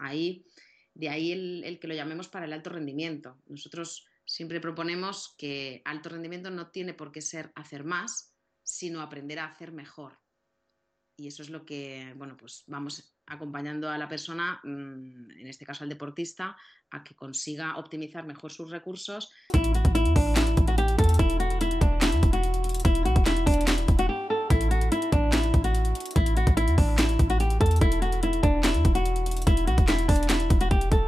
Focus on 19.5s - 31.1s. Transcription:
19.54 A1 E4, kick, closed hi-hat
19.64 closed hi-hat
19.74 F#4, closed hi-hat
19.85 A1, kick, closed hi-hat
19.95 E4, closed hi-hat
20.05 E2, closed hi-hat
20.16 A1 D4, kick, open hi-hat
20.36 E4, snare, clap, closed hi-hat
20.47 closed hi-hat
20.57 A1, kick, closed hi-hat
20.68 F#4, closed hi-hat
20.78 G4, closed hi-hat
20.88 closed hi-hat
20.99 E2 A4, kick, closed hi-hat
21.04 closed hi-hat
21.09 closed hi-hat
21.14 closed hi-hat
21.19 E1 E4, kick, closed hi-hat
21.30 closed hi-hat
21.40 F#4, closed hi-hat
21.50 closed hi-hat
21.61 E4, closed hi-hat
21.71 closed hi-hat
21.81 E1 D4, kick, closed hi-hat
22.01 E4, snare, clap, closed hi-hat
22.12 E2, closed hi-hat
22.23 E1, kick, closed hi-hat
22.33 F#4, closed hi-hat
22.43 closed hi-hat
22.54 closed hi-hat
22.64 closed hi-hat
22.69 closed hi-hat
22.74 closed hi-hat
22.80 closed hi-hat
22.85 E1 E4, kick, closed hi-hat
22.95 closed hi-hat
23.05 B1 F#4, closed hi-hat
23.16 E1, kick, closed hi-hat
23.26 E4, snare, clap, closed hi-hat
23.37 closed hi-hat
23.46 E1 D4, kick, closed hi-hat, open hi-hat
23.54 closed hi-hat
23.61 closed hi-hat
23.67 E4, snare, clap, closed hi-hat
23.78 closed hi-hat
23.88 E1, kick, closed hi-hat
23.99 F#4, closed hi-hat
24.09 G4
24.30 A4
24.50 A1 E4, kick, closed hi-hat
24.61 closed hi-hat
24.71 F#4, closed hi-hat
24.81 closed hi-hat
24.92 E4, closed hi-hat
25.02 closed hi-hat
25.12 A1 D4, kick, closed hi-hat
25.32 E4, snare, clap, closed hi-hat
25.43 closed hi-hat
25.54 A1, kick, closed hi-hat
25.64 F#4, closed hi-hat
25.75 closed hi-hat
25.85 closed hi-hat
25.95 closed hi-hat
26.00 closed hi-hat
26.06 closed hi-hat
26.11 closed hi-hat
26.16 A1 E4, kick, closed hi-hat
26.26 closed hi-hat
26.37 F#4, closed hi-hat
26.47 A1, kick, closed hi-hat
26.57 E4, closed hi-hat
26.68 E2, closed hi-hat
26.78 A1 D4, kick, open hi-hat
26.98 E4, snare, clap, closed hi-hat
27.09 closed hi-hat
27.19 A1, kick, closed hi-hat
27.30 F#4, closed hi-hat
27.40 G4, closed hi-hat
27.50 closed hi-hat
27.61 E2 A4, kick, closed hi-hat
27.66 closed hi-hat
27.71 closed hi-hat
27.76 closed hi-hat
27.81 E1 E4, kick, closed hi-hat
27.92 closed hi-hat
28.02 F#4, closed hi-hat
28.12 closed hi-hat
28.23 E4, closed hi-hat
28.33 closed hi-hat
28.43 E1 D4, kick, closed hi-hat
28.63 E4, snare, clap, closed hi-hat
28.74 E2, closed hi-hat
28.85 E1, kick, closed hi-hat
28.95 F#4, closed hi-hat
29.06 closed hi-hat
29.16 closed hi-hat
29.26 closed hi-hat
29.31 closed hi-hat
29.37 closed hi-hat
29.42 closed hi-hat
29.47 E1 E4, kick, closed hi-hat
29.57 closed hi-hat
29.67 B1 F#4, closed hi-hat
29.78 E1, kick, closed hi-hat
29.88 E4, snare, clap, closed hi-hat
29.99 closed hi-hat
30.08 E1 D4, kick, closed hi-hat, open hi-hat
30.16 closed hi-hat
30.23 closed hi-hat
30.29 E4, snare, clap, closed hi-hat
30.40 closed hi-hat
30.50 E1, kick, closed hi-hat
30.61 F#4, closed hi-hat
30.71 E1 G4, kick, closed hi-hat
30.81 closed hi-hat
30.92 E1 A4, kick, closed hi-hat

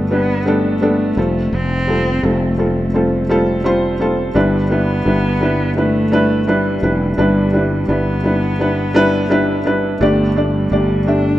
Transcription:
Already playing: G1 G2 G3 A3 B3 D4 A4
0.11 G3 B3 D4 B4
0.46 G3 A3 B3 D4 A4
0.81 G3 B3 D4 A4
1.17 F1 G3 C4 F4 A4
1.53 F1 C4
1.88 G3 C4 F4 A4
2.23 F1 G3 A3 C4 F4 A4
2.58 G3 A3 C4 F4 A4
2.94 G3 C4 F4 A4
3.29 G3 C4 F4 A4
3.64 G3 C4 F4 C5
4.00 G3 C4 F4 A4
4.35 G1 G2 G3 D4 E4 B4
4.70 G3 B3 D4 E4 B4
5.05 G1 G3 D4 E4 B4
5.41 G3 D4 E4 B4
5.76 G3 A3 D4 E4 B4
6.12 G3 D4 E4 B4
6.47 G3 D4 E4 B4
6.82 F1 G3 D4 E4 B4
7.17 G1 G2 G3 D4 E4 B4
7.53 G3 D4 E4 B4
7.88 G1 G3 B3 D4 E4 B4
8.24 G3 D4 E4 B4
8.59 G3 D4 E4 B4
8.94 G3 D4 E4 B4
9.30 G3 D4 E4 B4
9.65 G3 D4 E4 B4
10.01 G1 G2 A3 D4 G4 D5
10.36 A3 D4 G4 D5
10.58 G3
10.71 G1 A3 D4 G4 D5
11.06 A3 D4 G4 E5

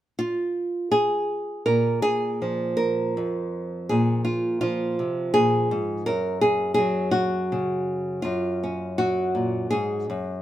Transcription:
0.19 F4
0.91 G#4
1.66 A#2 A#4
2.02 G#4
2.42 F3
2.77 A#4
3.17 F2
3.89 A#2 G#4
4.25 F4
4.61 F3 F4
4.99 C3
5.34 A#2 G#4
5.71 G#2
6.06 F#2 A#4
6.41 G#4
6.74 G#4
6.78 F#3
7.11 F#4
7.52 C#3
8.22 F#2 F4
8.63 C#4
8.98 F#3 F#4
9.35 A#2
9.70 G#2 G#4
10.10 F#2

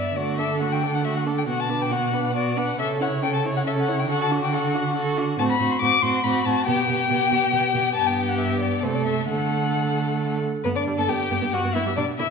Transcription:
Already playing: G2 B3 D5 E5
0.16 D3 A3 F#4 D5
0.38 D4 A4 E5
0.60 A3 F#4 F#5
0.72 G5
0.83 D4 A4
0.94 F#5
1.04 A3 F#4 E5
1.16 F#5
1.26 D4 A4
1.38 G5
1.47 B2 B3 F#4 F#5
1.60 A5
1.69 D4 B4
1.82 G5
1.91 B3 F#4 F#5
2.13 D4 B4
2.35 B3 F#4 D5
2.57 D4 B4 F#5
2.79 C#3 C#4 A4 E5
3.00 E4 C#5 F#5
3.23 C#4 A4 G5
3.34 A5
3.45 E4 C#5
3.56 F#5
3.66 C#4 A4 E5
3.79 F#5
3.88 E4 C#5
4.00 G5
4.09 D3 F#4 A4 F#5
4.22 A5
4.31 D4 F#4
4.43 G5
4.53 F#4 A4 F#5
4.74 D4 F#4
4.96 F#4 A4
5.17 D4 F#4
5.38 A2 C4 F#4 A5
5.50 B5
5.60 A2 C4 F#4
5.71 C6
5.81 A2 C4 F#4 D6
6.02 A2 C4 F#4 C6
6.23 A2 C4 F#4 B5
6.45 A2 C4 F#4 A5
6.67 B2 B3 G4 G5
6.88 B2 B3 G4
7.10 B2 B3 G4
7.31 B2 B3 G4
7.52 B2 B3 G4
7.74 B2 B3 G4
7.95 G2 B3 G4 A5
8.07 G5
8.28 F#5
8.38 E5
8.61 D5
8.83 C3 A3 A4 C5
8.95 D5
9.06 E5
9.28 D3 A3 A4 F#5
10.64 G2 B3 B4
10.76 D4 D5
10.87 G2 G3
10.98 G2 B3 A4 A5
11.08 G2 B3 G4 G5
11.31 G2 B3
11.42 G2 B3
11.53 G2 G3 F#4 F#5
11.64 G2 B3
11.74 G2 B3 E4 E5
11.86 G2 G3
11.97 B2 G3 D4 D5
12.18 B2 D3 E4 E5

